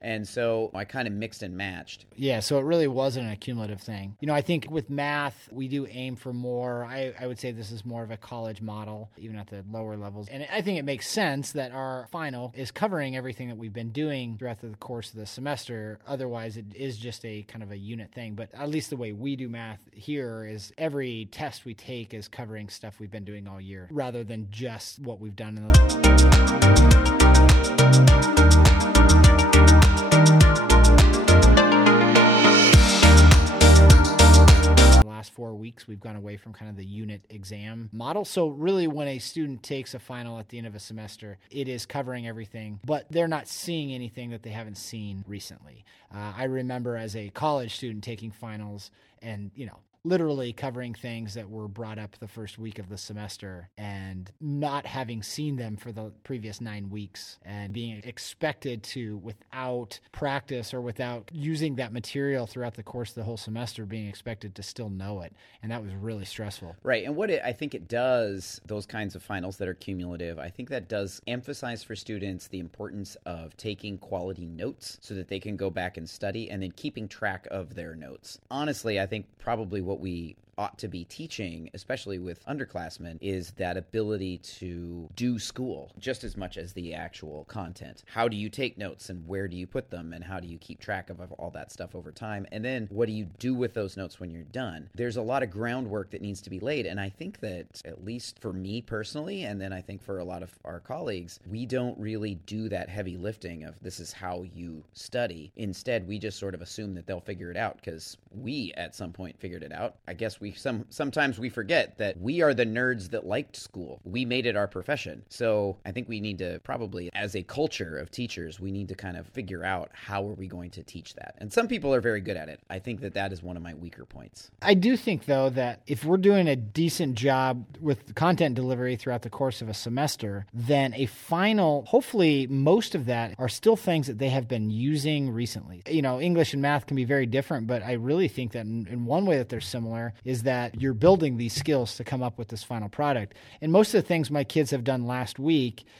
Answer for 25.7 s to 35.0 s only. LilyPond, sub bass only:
\new Staff \with { instrumentName = "Sub bass" } { \clef bass \time 4/4 \key ees \major \tempo 4 = 103 c,8 c,4 g,16 c,8. c,4 c8~ | c8 ees,4 bes,,16 ees,8. ees,4 ees8~ | ees8 bes,,4 f,16 bes,,16 r2 | r8 ees,4 ees,4 ees,4 c,8 | }